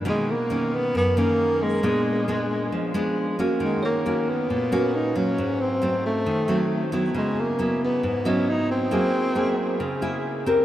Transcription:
<<
  \new Staff \with { instrumentName = "Tine electric piano" } { \time 4/4 \key gis \minor \tempo 4 = 135 r1 | r1 | r8 cis''4. r2 | r1 |
r2 r8 dis''4. | r1 | }
  \new Staff \with { instrumentName = "Tenor saxophone" } { \time 4/4 \key gis \minor gis8 ais4 b8 b8 ais4 gis8~ | gis2. r4 | gis8 ais4 b4. dis'8 cis'8~ | cis'8 bis4 a2 r8 |
gis8 ais4 b4 cis'8 dis'8 bis8~ | bis2~ bis8 r4. | }
  \new Staff \with { instrumentName = "Nylon-string guitar" } { \time 4/4 \key gis \minor << { <dis ais cis'>8 r8 <dis ais cis'>4 r8 <dis ais cis'>4. | <gis b d'>4 <gis b d'>4. <gis b d'>4 <ais cis' fis'>8~ | <ais cis' fis'>4 <ais cis' fis'>4 r8 <ais cis' fis'>4 fis8~ | fis4 <fis a bis>4 r8 <fis a bis>4 <fis b e'>8~ |
<fis b e'>4 <fis b e'>4 r8 <fis b e'>4. | <ais e' gis'>4 <ais e' gis'>4 r8 <ais e' gis'>4 <bis g' ais'>8 | } \\ { b,2 fis,2 | ais,2 eis2 | dis2 ais,2 | gis,2 dis2 |
cis2 gis,2 | fis2 cis2 | } >> }
>>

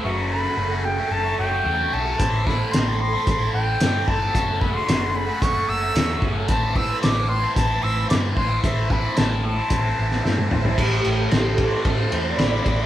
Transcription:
<<
  \new Staff \with { instrumentName = "Flute" } { \time 4/4 \key a \dorian \tempo 4 = 112 e''8 b''4 g''8 a''8 g''4 a''8~ | a''8 b''8 c'''8 c'''4 g''4 a''8~ | a''8 b''16 c'''8. b''8 cis'''8 e'''4 r8 | a''8 e'''8 d'''8 c'''8 a''8 e'''8 d'''8 c'''8 |
e''8 b''8 a''8 a''2 r8 | r1 | }
  \new Staff \with { instrumentName = "String machine" } { \time 4/4 \key a \dorian <a' e'' a''>1 | <a' c'' a''>1 | <a' e'' fis''>1 | <b' c'' a''>1 |
<e'' a''>1 | g'8 a'8 g'16 a'16 a'8 c''8. d''8. e''8 | }
  \new Staff \with { instrumentName = "Overdriven electric guitar" } { \time 4/4 \key a \dorian <fis, cis fis a cis' fis'>8 <fis a cis' fis'>8 <fis, cis fis a cis' fis'>16 <fis a cis' fis'>8 <fis a cis' fis'>8 <fis a cis' fis'>16 <fis a cis' fis'>8 <fis, cis fis a cis' fis'>8 <fis a cis' fis'>16 <fis a cis' fis'>16 | <a, e a c' e'>8 <e a c' e'>8 <a, e a c' e'>16 <a c' e'>8 <a c' e'>8 <a c' e'>16 <e a c' e'>8 <a, e a c' e'>8 <e a c' e'>16 <a c' e'>16 | <fis, cis fis a cis' fis'>8 <fis a cis' fis'>8 <fis, cis fis a cis' fis'>16 <fis a cis' fis'>8 <fis a cis' fis'>8 <fis a cis' fis'>16 <fis a cis' fis'>8 <fis, cis fis a cis' fis'>8 <fis a cis' fis'>16 <fis a cis' fis'>16 | <a, e a c' e'>8 <e a c' e'>8 <a, e a c' e'>16 <a c' e'>8 <a c' e'>8 <a c' e'>16 <e a c' e'>8 <a, e a c' e'>8 <e a c' e'>16 <a c' e'>16 |
<a, e a c' e'>8 <e a c' e'>8 <a, e a c' e'>16 <a c' e'>8 <a c' e'>8 <a c' e'>16 <e a c' e'>8 <a, e a c' e'>8 <e a c' e'>16 <a c' e'>16 | a,4 c'8 e8 a8 c'8 e'8 c'8 | }
  \new Staff \with { instrumentName = "Picked electric bass" } { \clef bass \time 4/4 \key a \dorian fis,,4 fis,,4 fis,,8 fis,,8 e,8 b,,8 | a,,4 a,,4 a,,8 a,,8 g,8 g,,8 | fis,,4 fis,,4 fis,,8 fis,,8 e,8 g,,8 | a,,4 a,,4 a,,8 a,,8 g,8 a,,8 |
a,,4 a,,4 a,,8 a,,8 g,8 a,,8 | a,,8 a,,8 a,,4 a,8 e,8 a,,8 a,,8 | }
  \new DrumStaff \with { instrumentName = "Drums" } \drummode { \time 4/4 r4 r4 r4 r4 | <hh bd>8 <bd sn>8 <hh sn>4 <hh bd>4 <hh sn>8 bd8 | <hh bd>8 bd8 <hh sn>4 <hh bd>4 <hh sn>8 bd8 | <hh bd>8 bd8 <hh sn>4 <hh bd>4 <hh sn>8 bd8 |
<hh bd>8 bd8 <hh sn>4 <hh bd>8. sn16 sn16 tommh16 toml16 tomfh16 | <cymc bd>8 cymr8 <cymr sn>8 <bd cymr>8 <bd cymr>8 cymr8 <cymr sn>8 <bd cymr>8 | }
>>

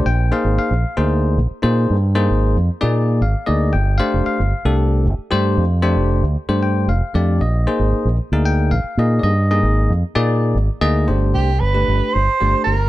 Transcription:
<<
  \new Staff \with { instrumentName = "Soprano saxophone" } { \time 7/8 \key g \phrygian \tempo 4 = 114 r2. r8 | r2. r8 | r2. r8 | r2. r8 |
r2. r8 | r2. r8 | r8 g'8 b'4 c''4 bes'8 | }
  \new Staff \with { instrumentName = "Tine electric piano" } { \time 7/8 \key g \phrygian << { g''8 f''8 f''4 r4. | r2 r8 f''8 ees''8 | g''8 f''8 f''4 r4. | r2 g''8 f''4 |
ees''4. r8 g''8 f''4 | <d'' ees''>4. r2 | r2. r8 | } \\ { r8 <bes ees' aes' c''>8. r8 <bes ees' aes' c''>8. r8 <bes ees' aes' c''>8 | r8 <bes ees' aes' c''>8. r8 <bes ees' aes' d''>8. r8 <bes ees' aes' d''>8 | r8 <a d' g' c''>8. r8 <a d' g' a'>8. r8 <a d' g' c''>8 | r8 <a d' g' c''>8. r8 <a d' g' c''>8. r8 <a d' g' d''>8 |
r8 <bes ees' aes' c''>8. r8 <bes ees' aes' bes'>8. r8 <bes ees' aes' ees''>8 | r8 <bes ees' aes' ees''>8. r8 <bes ees' aes' d''>8. r8 <bes ees' aes' ees''>8 | <a d' g' c''>8. r8 <a d' g' b'>8. r8 <a d' g' c''>8 r8 | } >> }
  \new Staff \with { instrumentName = "Fingered electric bass" } { \clef bass \time 7/8 \key g \phrygian bes,,8 r16 aes,,16 r16 bes,,16 r16 d,8. bes,,16 r16 bes,8 | g,8. aes,,8 f,16 r16 bes,8. aes,,16 r16 d,8 | g,,8 r16 f,,16 r16 g,,16 r16 c,8. g,,16 r16 g,8 | f,8. f,,8 d,16 r16 g,8. f,,16 r16 f,8 |
bes,,8 r16 aes,,16 r16 bes,,16 r16 d,8. bes,,16 r16 bes,8 | g,8. aes,,8 f,16 r16 bes,8. aes,,16 r16 d,8 | g,,8 c,8 g,,8 g,,16 r16 g,,16 r16 g,,16 r16 g,,8 | }
>>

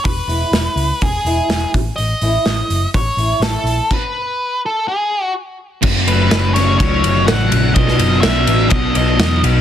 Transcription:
<<
  \new Staff \with { instrumentName = "Lead electric guitar" } { \time 4/4 \key fis \dorian \tempo 4 = 124 b'2 gis'4. r8 | dis''2 cis''4 a'4 | b'4. a'8 gis'4 r4 | r8 b'4 cis''8 cis''4 fis''4 |
dis''4 e''4 dis''8 dis''4 r8 | }
  \new Staff \with { instrumentName = "Steel-string acoustic guitar" } { \time 4/4 \key fis \dorian r8 <e gis b e'>8 e8 r4 <e gis b e'>8 <gis b e'>8 r8 | r8 <e a cis' e'>8 <e cis'>8 r4 <e a cis' e'>8 r4 | r1 | r1 |
r1 | }
  \new Staff \with { instrumentName = "Distorted electric guitar" } { \time 4/4 \key fis \dorian r1 | r1 | r1 | <fis, cis fis a cis'>8 <fis a cis'>8 <cis fis a cis'>8 <fis, cis fis a cis'>8 <cis fis a cis'>8 <fis a cis'>8 <fis, cis fis a cis'>8 <fis a cis'>8 |
<b, fis b dis'>8 <fis b dis'>8 <b, fis b dis'>8 <b, fis b dis'>8 <b, fis b dis'>8 <fis b dis'>8 <b, fis b dis'>8 <fis b dis'>8 | }
  \new Staff \with { instrumentName = "Picked electric bass" } { \clef bass \time 4/4 \key fis \dorian e,,8 e,,8 e,,8 cis,8 e,,8 e,,8 e,,8 a,,8 | a,,8 a,,8 a,,8 fis,,8 a,,8 a,,8 a,,8 ais,,8 | r1 | fis,,4 fis,,4 cis,8 fis,,8 a,,8 ais,,8 |
b,,8 fis,,8 b,,8 a,,8 b,,8 b,,8 r8 b,,8 | }
  \new DrumStaff \with { instrumentName = "Drums" } \drummode { \time 4/4 <hho bd>8 hho8 <hho sn>8 hho8 <hho bd>8 hho8 <hho sn>8 <hho bd>8 | hho8 hho8 <hho sn>8 hho8 <hho bd>8 hho8 <hho sn>8 hho8 | <cymc bd>4 r4 r4 r4 | <cymc bd>8 cymr8 <cymr sn>8 <cymr sn>8 <bd cymr>8 cymr8 <cymr sn>8 cymr8 |
<bd cymr>16 sn16 cymr8 <cymr sn>8 cymr8 <bd cymr>8 cymr8 <cymr sn>8 cymr8 | }
>>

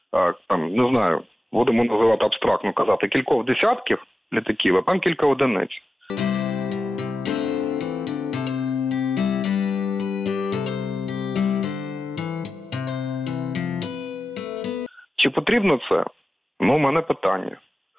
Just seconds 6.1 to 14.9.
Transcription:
\new Staff \with { instrumentName = "Steel-string acoustic guitar" } { \time 4/4 \key c \major \tempo 4 = 109 << { <g e' g' c''>2 <a c' f' c''>2 | a'16 c''8. g'8 e'8 <d' g' b'>4 b'8 g'8 | a'16 c''8. g'8 e'8 c''2 | r16 c''4.~ c''16 b'2 | } \\ { c4 b,8 c8 d4 e8 d8 | c4. g8 g4. d'8 | c4. g8 d4 e8 r8 | c4 e8 f8 r4 a8 b8 | } >> }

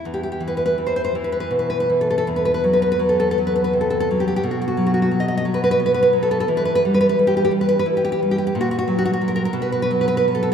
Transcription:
\new Staff \with { instrumentName = "Nylon-string guitar" } { \time 6/8 \key e \minor \tempo 4. = 57 << { r32 g'32 g'32 g'32 r32 b'32 b'32 b'32 r32 c''32 c''32 c''32 r32 b'32 b'32 b'32 r32 b'32 b'32 b'32 r32 a'32 a'32 a'32 | r32 b'32 b'32 b'32 r32 b'32 b'32 b'32 r32 a'32 a'32 a'32 r32 b'32 b'32 b'32 r32 a'32 a'32 a'32 r32 g'32 g'32 g'32 | r32 fis'32 fis'32 fis'32 r32 fis'32 fis'32 fis'32 r32 dis''32 dis''32 dis''32 r32 b'32 b'32 b'32 r32 b'32 b'32 b'32 r32 a'32 a'32 a'32 | r32 b'32 b'32 b'32 r32 b'32 b'32 b'32 r32 g'32 g'32 g'32 r32 b'32 b'32 b'32 r32 g'32 g'32 g'32 r32 g'32 g'32 g'32 |
r32 fis'32 fis'32 fis'32 r32 fis'32 fis'32 fis'32 r32 ais'32 ais'32 ais'32 r32 b'32 b'32 b'32 r32 b'32 b'32 b'32 r32 a'32 a'32 r32 | } \\ { e,8 e8 e8 e8 b,8 e8 | e,8 fis8 fis8 fis8 c8 fis8 | b,8 fis8 fis8 fis8 b8 fis8 | e8 g8 g8 g8 e'8 g8 |
ais,8 fis8 fis8 b,8 fis8 fis8 | } >> }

